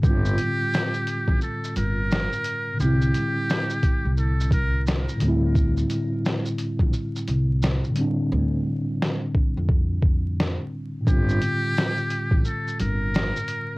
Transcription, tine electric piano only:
X:1
M:4/4
L:1/8
Q:"Swing 16ths" 1/4=87
K:Gdor
V:1 name="Tine electric piano" clef=bass
[A,,D,G,CF]8 | [A,,D,G,CE]6- [A,,D,G,CE] [A,,D,G,CE]- | [A,,D,G,CE]6- [A,,D,G,CE] [A,,D,G,CD]- | [A,,D,G,CD]6- [A,,D,G,CD] z |
[A,,D,G,CF]8 |]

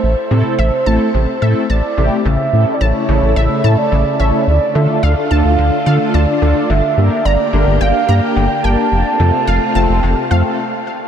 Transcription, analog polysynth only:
X:1
M:4/4
L:1/16
Q:1/4=108
K:Aphr
V:1 name="Analog polysynth"
z2 [A,CEA]2 z2 [A,CEA]2 z2 [A,CEA]2 z2 [A,CEG]2 | z2 [A,^CEA]2 z2 [A,CEA]2 z2 [A,CEA] [A,CEA]2 z [A,CEA]2 | z2 [A,DFA]2 z2 [A,DFA]2 z2 [A,DFA] [A,DFA]2 z [A,DFA]2 | z2 [B,DGB]2 z2 [B,DGB]2 z2 [B,DGB] [B,DGB]2 z [B,DGB]2 |
z2 [A,CFA]2 z2 [A,CFA]2 z2 [A,CFA] [A,CFA] z4 |]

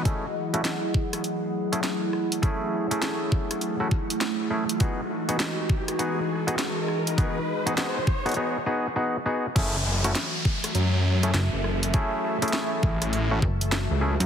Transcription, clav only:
X:1
M:4/4
L:1/16
Q:"Swing 16ths" 1/4=101
K:F#dor
V:1 name="Clav"
[A,CEG] z2 [A,CEF] z6 z [A,CEG] z4 | [A,CEG]3 [A,CEG]6 [A,CEF] z4 [A,CEG] z | [B,DFG] z2 [B,DFG] z4 [B,DFG] z2 [B,DFG] z4 | [B,DFG] z2 [B,DFG] [B,DFG] z2 [B,DFG] [B,DFG] z [B,DFG] z [B,DFG] z [B,DFG] z |
[A,CEG] z2 [A,CEF] z6 z [A,CEG] z4 | [A,CEG]3 [A,CEG]6 [A,CEF] z4 [A,CEG] z |]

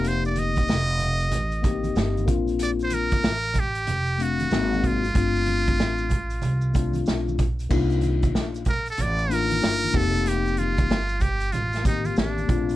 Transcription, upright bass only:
X:1
M:4/4
L:1/8
Q:"Swing 16ths" 1/4=94
K:Cdor
V:1 name="Upright bass" clef=bass
F,,,2 F,,,2 A,,,2 G,,, B,,,- | B,,,2 A,,,2 F,,,2 _A,,,2 | G,,,2 A,,,2 C,,2 =B,,,2 | C,,2 B,,,2 A,,,2 G,,, F,,,- |
F,,,2 G,,,2 A,,,2 A,,, B,,, |]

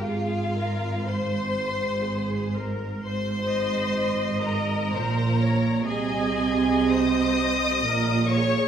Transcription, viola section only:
X:1
M:3/4
L:1/8
Q:1/4=63
K:Ab
V:1 name="Viola section"
A B c2 A B | c e e2 c d | e2 c2 B A |]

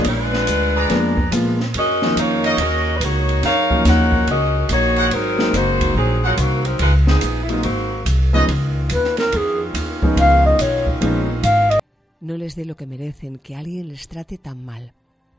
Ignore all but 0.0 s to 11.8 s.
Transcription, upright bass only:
X:1
M:4/4
L:1/8
Q:"Swing" 1/4=142
K:Dbmix
V:1 name="Upright bass" clef=bass
B,,,2 =D,,2 F,,2 B,,2 | G,,2 F,,2 E,,2 D,,2 | G,,2 E,,2 D,,2 B,,,2 | A,,,2 G,,,2 B,,,2 =C,,2 |
D,,2 B,,,2 A,,,2 =C,,2 | D,,2 E,,2 F,,2 E,,2 | D,,2 C,,2 B,,,2 A,,,2 |]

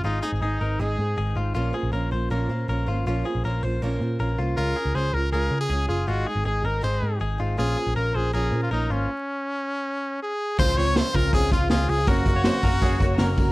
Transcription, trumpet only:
X:1
M:4/4
L:1/16
Q:1/4=160
K:Db
V:1 name="Trumpet"
E2 E2 E4 A4 z4 | z16 | z16 | B4 c2 B2 B3 A3 A2 |
G2 A2 A2 B2 c4 z4 | A4 B2 A2 A3 F E2 D2- | D12 A4 | c2 d2 c2 B2 A2 F2 F2 A2 |
G12- G2 z2 |]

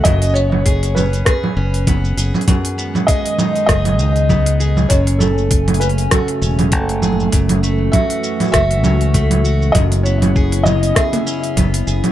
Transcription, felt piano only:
X:1
M:4/4
L:1/8
Q:"Swing 16ths" 1/4=99
K:C#m
V:1 name="Felt piano"
d c2 B B2 z2 | z2 d2 d4 | c A2 B A2 z2 | z2 e2 e4 |
d c2 d e2 z2 |]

